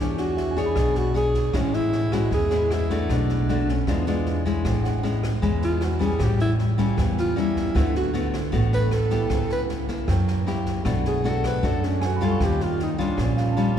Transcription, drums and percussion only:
0.17 snare soft
0.37 snare soft
0.56 kick soft
0.56 snare soft
0.76 kick medium
0.76 cross-stick medium
0.76 snare soft
0.95 snare soft
1.15 snare soft
1.34 kick soft
1.34 snare soft
1.53 kick medium
1.53 cross-stick medium
1.53 snare soft
1.73 snare soft
1.92 snare soft
2.12 kick soft
2.12 cross-stick medium
2.12 snare soft
2.31 kick medium
2.31 snare soft
2.51 snare soft
2.70 cross-stick medium
2.70 snare soft
2.90 kick soft
2.90 snare soft
3.09 kick medium
3.09 cross-stick medium
3.09 snare soft
3.29 snare soft
3.49 snare soft
3.68 kick soft
3.68 snare soft
3.87 kick medium
3.87 cross-stick medium
3.87 snare soft
4.07 snare soft
4.26 snare soft
4.45 kick soft
4.45 snare soft
4.65 kick medium
4.65 cross-stick medium
4.65 snare soft
4.84 snare soft
5.04 snare soft
5.23 kick soft
5.23 cross-stick medium
5.23 snare soft
5.42 kick medium
5.42 snare soft
5.62 snare soft
5.81 cross-stick medium
5.81 snare soft
6.00 kick soft
6.00 snare soft
6.20 kick medium
6.20 cross-stick medium
6.20 snare soft
6.39 snare soft
6.59 snare soft
6.78 kick soft
6.78 snare soft
6.98 kick medium
6.98 cross-stick medium
6.98 snare soft
7.18 snare soft
7.37 snare soft
7.56 kick soft
7.56 snare soft
7.75 kick medium
7.75 cross-stick medium
7.75 snare soft
7.95 snare soft
8.14 snare soft
8.33 kick soft
8.33 cross-stick medium
8.33 snare soft
8.53 kick medium
8.53 snare soft
8.72 snare soft
8.91 cross-stick medium
8.91 snare soft
9.10 kick soft
9.10 snare soft
9.30 kick medium
9.30 cross-stick medium
9.30 snare soft
9.50 snare soft
9.69 snare soft
9.88 kick soft
9.88 snare soft
10.08 kick medium
10.08 cross-stick medium
10.08 snare soft
10.28 snare soft
10.47 snare soft
10.66 kick soft
10.66 snare soft
10.85 kick medium
10.85 cross-stick medium
10.85 snare soft
11.05 snare soft
11.24 snare soft
11.44 kick soft
11.44 cross-stick medium
11.44 snare soft
11.63 kick medium
11.63 snare soft
11.83 snare soft
12.02 cross-stick medium
12.02 snare soft
12.21 kick soft
12.21 snare soft
12.40 kick medium
12.40 cross-stick medium
12.40 snare soft
12.60 snare soft
12.79 snare soft
12.99 kick soft
12.99 snare soft
13.18 kick medium
13.18 cross-stick medium
13.18 snare soft
13.37 snare soft
13.57 snare soft

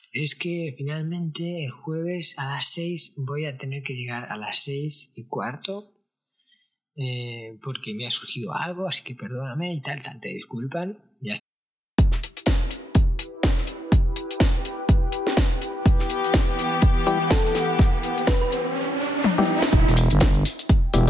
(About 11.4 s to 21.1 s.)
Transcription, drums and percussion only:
11.98 kick loud
11.98 closed hi-hat medium
12.12 snare soft
12.23 closed hi-hat medium
12.37 closed hi-hat soft
12.46 kick loud
12.46 snare loud
12.46 closed hi-hat medium
12.71 closed hi-hat medium
12.95 kick loud
12.95 closed hi-hat medium
13.19 closed hi-hat medium
13.43 kick loud
13.43 snare loud
13.43 closed hi-hat medium
13.58 snare medium
13.67 closed hi-hat medium
13.92 kick loud
13.92 closed hi-hat medium
14.16 closed hi-hat medium
14.31 closed hi-hat soft
14.40 kick loud
14.40 snare loud
14.40 closed hi-hat medium
14.65 closed hi-hat medium
14.89 kick loud
14.89 closed hi-hat medium
15.12 closed hi-hat medium
15.27 snare soft
15.37 kick loud
15.37 snare loud
15.37 closed hi-hat medium
15.51 closed hi-hat soft
15.61 closed hi-hat medium
15.86 kick loud
15.86 closed hi-hat medium
15.99 snare medium
16.10 closed hi-hat medium
16.24 closed hi-hat soft
16.34 kick loud
16.34 snare loud
16.34 closed hi-hat medium
16.59 closed hi-hat medium
16.82 kick loud
16.82 closed hi-hat medium
17.07 closed hi-hat medium
17.31 kick loud
17.31 snare loud
17.31 closed hi-hat medium
17.45 snare medium
17.55 snare loud
17.55 closed hi-hat medium
17.79 kick loud
17.79 snare loud
17.79 closed hi-hat medium
18.03 closed hi-hat medium
18.18 closed hi-hat soft
18.27 kick loud
18.27 snare loud
18.27 closed hi-hat medium
18.52 closed hi-hat medium
19.24 high tom medium
19.38 high tom medium
19.62 snare medium
19.72 kick loud
19.72 closed hi-hat medium
19.72 shaker soft
19.87 snare medium
19.97 closed hi-hat medium
19.97 open hi-hat loud
19.97 shaker medium
20.10 closed hi-hat soft
20.10 closed hi-hat medium
20.10 shaker soft
20.20 kick loud
20.20 snare loud
20.20 closed hi-hat medium
20.20 shaker soft
20.35 closed hi-hat soft
20.45 closed hi-hat medium
20.45 open hi-hat loud
20.45 shaker medium
20.59 closed hi-hat medium
20.59 shaker soft
20.69 kick loud
20.69 closed hi-hat medium
20.69 shaker soft
20.94 closed hi-hat medium
20.94 open hi-hat loud
20.94 shaker medium

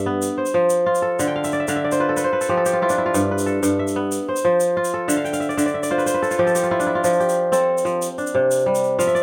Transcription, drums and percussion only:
0.22 shaker medium
0.46 shaker soft
0.70 shaker medium
0.95 shaker soft
1.19 shaker medium
1.44 shaker medium
1.52 shaker soft
1.68 shaker medium
1.92 shaker soft
2.17 shaker medium
2.41 shaker soft
2.66 shaker medium
2.89 shaker soft
3.15 shaker medium
3.38 shaker medium
3.47 shaker soft
3.63 shaker medium
3.88 shaker medium
4.12 shaker medium
4.36 shaker medium
4.60 shaker medium
4.84 shaker medium
5.09 shaker medium
5.25 shaker soft
5.33 shaker medium
5.42 shaker soft
5.50 shaker soft
5.58 shaker medium
5.67 shaker soft
5.83 shaker medium
5.99 shaker soft
6.07 shaker medium
6.24 shaker soft
6.31 shaker soft
6.47 shaker soft
6.55 shaker medium
6.63 shaker soft
6.80 shaker soft
7.04 shaker medium
7.20 shaker soft
7.29 shaker soft
7.53 shaker medium
7.78 shaker soft
7.86 shaker soft
8.02 shaker medium
8.18 shaker soft
8.27 shaker soft
8.51 shaker medium
8.59 shaker soft
8.75 shaker soft
8.84 shaker soft
9.00 shaker medium
9.09 shaker soft
9.16 shaker soft

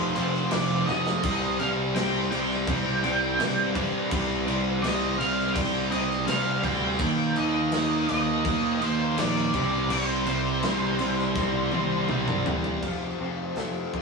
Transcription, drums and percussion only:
0.16 crash medium
0.34 snare soft
0.51 snare loud
0.51 crash medium
0.88 snare medium
1.06 snare medium
1.24 kick loud
1.24 crash medium
1.59 crash medium
1.96 snare loud
1.96 crash medium
2.32 crash medium
2.51 snare soft
2.67 kick loud
2.67 crash medium
3.04 crash medium
3.40 snare loud
3.40 crash medium
3.75 kick medium
3.75 crash medium
4.11 kick loud
4.11 crash medium
4.48 crash medium
4.84 snare loud
4.84 crash medium
5.21 crash medium
5.39 snare soft
5.56 kick loud
5.56 crash medium
5.92 crash medium
6.11 snare soft
6.28 snare loud
6.28 crash medium
6.64 kick medium
6.64 crash medium
6.99 kick loud
6.99 crash medium
7.36 crash medium
7.72 snare loud
7.72 crash medium
8.09 crash medium
8.45 kick loud
8.45 crash medium
8.82 crash medium
9.18 snare loud
9.18 crash medium
9.54 kick loud
9.54 crash medium
9.90 crash medium
10.26 crash medium
10.63 snare loud
10.63 crash medium
10.99 crash medium
11.19 snare soft
11.36 kick loud
11.36 snare medium
11.72 high tom medium
12.09 mid tom loud
12.28 mid tom medium
12.46 floor tom loud
12.64 floor tom loud
12.83 kick loud
12.83 crash medium
13.56 snare medium
13.56 open hi-hat soft
13.94 kick medium

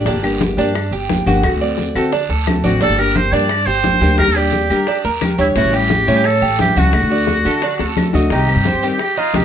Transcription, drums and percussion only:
0.06 high bongo medium
0.06 high conga soft
0.06 long guiro medium
0.24 high conga soft
0.24 claves medium
0.41 high bongo medium
0.41 high conga loud
0.41 short guiro medium
0.58 high conga soft
0.58 short guiro medium
0.75 high bongo medium
0.75 high conga soft
0.75 long guiro medium
0.75 claves medium
0.93 high conga soft
1.09 high bongo medium
1.09 low bongo medium
1.09 high conga medium
1.09 short guiro medium
1.27 high conga medium
1.27 short guiro medium
1.43 high bongo medium
1.43 high conga soft
1.43 long guiro medium
1.43 claves medium
1.61 high bongo soft
1.61 high conga soft
1.78 high bongo medium
1.78 high conga medium
1.78 short guiro medium
1.95 high bongo soft
1.95 high conga soft
1.95 short guiro medium
1.95 claves medium
2.12 high bongo medium
2.12 high conga soft
2.12 long guiro medium
2.30 high bongo soft
2.30 high conga soft
2.47 high bongo medium
2.47 low bongo medium
2.47 high conga medium
2.47 short guiro medium
2.47 claves medium
2.64 high conga medium
2.64 short guiro medium
2.81 high bongo medium
2.81 high conga soft
2.81 long guiro medium
2.98 high conga soft
2.98 claves medium
3.15 high bongo medium
3.15 high conga medium
3.15 short guiro medium
3.33 high conga soft
3.33 short guiro medium
3.49 high bongo medium
3.49 high conga soft
3.49 long guiro medium
3.49 claves medium
3.67 high conga soft
3.84 high bongo medium
3.84 low bongo medium
3.84 high conga medium
3.84 short guiro medium
4.01 high conga medium
4.01 short guiro medium
4.18 high bongo medium
4.18 high conga soft
4.18 long guiro medium
4.18 claves medium
4.36 high bongo soft
4.36 high conga soft
4.53 high bongo medium
4.53 high conga medium
4.53 short guiro medium
4.69 high bongo soft
4.69 high conga soft
4.69 short guiro medium
4.69 claves medium
4.87 high bongo medium
4.87 high conga soft
4.87 long guiro medium
5.04 high bongo soft
5.04 high conga soft
5.21 high bongo medium
5.21 low bongo medium
5.21 high conga medium
5.21 short guiro medium
5.21 claves medium
5.38 short guiro medium
5.56 high bongo medium
5.56 high conga soft
5.56 long guiro medium
5.74 high conga soft
5.74 claves medium
5.90 high bongo medium
5.90 high conga loud
5.90 short guiro medium
6.08 high conga soft
6.08 short guiro medium
6.24 high bongo medium
6.24 high conga soft
6.24 long guiro medium
6.24 claves medium
6.43 high conga soft
6.59 high bongo medium
6.59 low bongo medium
6.59 high conga medium
6.59 short guiro medium
6.76 high conga medium
6.76 short guiro medium
6.93 high bongo medium
6.93 high conga soft
6.93 long guiro medium
6.93 claves medium
7.10 high bongo soft
7.10 high conga soft
7.27 high bongo medium
7.27 high conga medium
7.27 short guiro medium
7.45 high bongo soft
7.45 high conga soft
7.45 short guiro medium
7.45 claves medium
7.62 high bongo medium
7.62 high conga soft
7.62 long guiro medium
7.79 high bongo loud
7.79 high conga soft
7.97 high bongo medium
7.97 high conga medium
7.97 short guiro medium
7.97 claves medium
8.13 low bongo medium
8.13 short guiro medium
8.30 high bongo medium
8.30 high conga soft
8.30 long guiro medium
8.49 high conga soft
8.49 claves medium
8.65 high bongo medium
8.65 high conga medium
8.65 short guiro medium
8.83 high conga soft
8.83 short guiro medium
8.99 high bongo medium
8.99 high conga soft
8.99 long guiro medium
8.99 claves medium
9.17 high conga soft
9.34 high bongo medium
9.34 low bongo medium
9.34 high conga medium
9.34 short guiro medium

